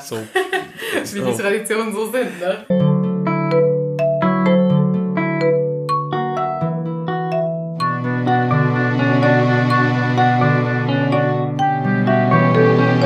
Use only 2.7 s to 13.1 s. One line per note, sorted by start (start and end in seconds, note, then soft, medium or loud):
2.70 4.01 F#3 medium
2.70 3.02 A3 medium
2.70 2.86 A4 medium
2.70 2.87 C5 medium
2.80 4.01 D3 medium
3.03 4.93 A3 soft
3.27 3.58 E4 medium
3.51 3.82 B4 medium
3.99 4.30 E5 medium
4.22 8.12 F#3 medium
4.22 4.53 E4 medium
4.46 4.77 A4 medium
4.46 4.77 C5 medium
4.70 5.91 D3 medium
4.94 5.91 A3 soft
5.17 5.48 E4 medium
5.41 5.72 B4 medium
5.89 6.20 C#6 medium
6.13 7.81 A#3 soft
6.13 6.44 F#4 medium
6.37 6.68 E5 soft
6.37 6.68 F#5 medium
6.61 7.82 E3 medium
6.85 7.82 E4 soft
7.08 7.39 F#4 soft
7.32 7.63 E5 medium
7.79 11.47 B2 medium
7.79 11.32 D4 medium
7.79 7.96 D4 soft
7.79 11.32 F#4 medium
7.79 8.11 C#6 medium
8.04 9.93 B3 soft
8.04 8.20 D4 soft
8.27 8.44 D4 soft
8.27 8.58 F#4 soft
8.27 8.58 F#5 medium
8.51 10.40 D3 medium
8.51 8.68 D4 medium
8.51 8.82 D5 medium
8.75 8.91 D4 medium
8.75 9.21 D4 soft
8.99 9.30 C#4 medium
8.99 9.15 D4 medium
9.22 9.39 D4 medium
9.22 10.64 D4 medium
9.22 9.53 F#4 soft
9.22 9.53 D5 medium
9.47 9.63 D4 medium
9.70 9.87 D4 medium
9.70 10.01 C#6 medium
9.94 11.62 B3 soft
9.94 10.11 D4 medium
10.18 10.34 D4 medium
10.18 10.49 F#4 medium
10.18 10.49 F#5 medium
10.41 11.62 D3 medium
10.41 10.58 D4 medium
10.41 10.72 D5 medium
10.65 11.11 D4 soft
10.65 10.82 D4 soft
10.89 11.20 C#4 medium
10.89 11.06 D4 soft
11.12 11.62 D4 medium
11.12 11.30 D4 soft
11.12 11.44 F#4 soft
11.12 11.44 D5 medium
11.59 13.06 B2 medium
11.59 13.06 C#4 medium
11.59 13.06 G4 medium
11.59 11.77 G4 soft
11.59 11.91 G5 medium
11.84 13.06 G3 medium
11.84 12.01 G4 soft
12.07 12.39 F#4 medium
12.07 12.24 G4 soft
12.07 12.39 E5 medium
12.31 13.06 E3 medium
12.31 12.49 G4 medium
12.31 12.63 C#5 medium
12.55 13.02 C#4 soft
12.55 12.72 G4 medium
12.55 12.86 A4 medium
12.79 13.06 C#4 soft
12.79 12.96 G4 medium
13.02 13.06 C#5 medium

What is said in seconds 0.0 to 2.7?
So. Wie So. die Traditionen so sind, ne?